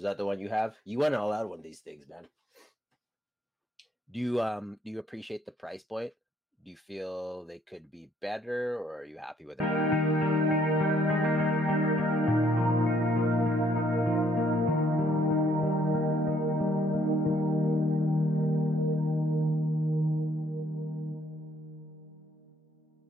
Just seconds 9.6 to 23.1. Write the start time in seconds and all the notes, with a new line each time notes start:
Already playing: D#3 G3 D#4 A#4 G5 A#5
9.63 A#3
9.92 D#3
10.21 G3
10.51 D#4
10.80 G3
11.10 G#3
11.24 A#3
11.39 D#4
11.69 G3
11.98 A#3
12.27 A#2 A#4 F5
12.57 F3
12.86 D#4
13.16 F3
13.46 A#3
13.76 D#4
14.06 F3
14.37 A#3
14.67 D#3 G5
14.98 G3
15.30 D#4
15.62 G3
15.94 A#3
16.27 D#4
16.60 G3
16.94 A#3
17.25 D#3 G3 D#4 A#4 G5 A#5
17.31 A#3 D#4